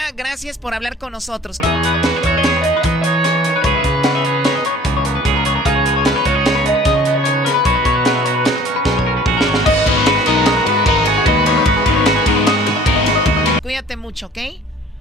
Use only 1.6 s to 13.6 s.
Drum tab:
CC |------------------------------|------------------------------|------------------------------|------------------------------|
RD |------------------------------|------------------------------|------------------------------|------------------------------|
HH |x--x--x--x--x--x--x--x--x--x--|x--x--x--x--x--x--x--x--x--x--|x--x--x--x--x--x--x--x--x--x--|x--x--x--x--x--x--------------|
SD |------o-----o-----------o-----|------o-----o-----------------|------o-----o-----o--------o--|------o-----o-----o-------o-o-|
BD |o--------o--------o-----------|o--o--------------o-----o-----|o--------o--------o-----------|o--o--------------o-o---o-----|

CC |x-----------------------------|------------------------------|
RD |---x--x--x--x--x--x--x--x--x--|x--x--x--x--x--x--x--x--x--x--|
HH |------------------------------|------------------------------|
SD |------o--o--o-----------------|------o-----o--o-----o-----o--|
BD |o--o--------------o-----o-----|o--o-----o--------o-----o-----|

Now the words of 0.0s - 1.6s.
Gracias por hablar con nosotros.